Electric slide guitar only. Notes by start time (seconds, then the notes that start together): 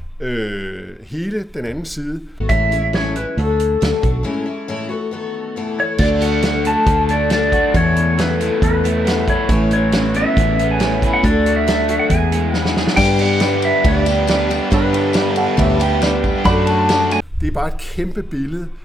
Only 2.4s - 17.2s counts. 2.49 E5
2.95 C#5
3.16 B4
3.39 A4
5.80 C#5
5.99 D5
6.22 F#5
6.67 A5
7.11 D5
7.34 D5
7.77 C#5
8.20 B4
8.64 B4
9.30 C#5
9.73 C#5
10.16 E5
10.71 G#5
11.13 F#5
11.24 D5
11.56 E5
11.99 F#5
12.08 G#5
12.56 F#5
12.96 G5
13.21 F#5
13.65 E5
13.88 D5
14.74 B4
15.33 A4
16.45 B5
16.66 A5
17.12 G#5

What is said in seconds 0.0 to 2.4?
øh, hele den anden side,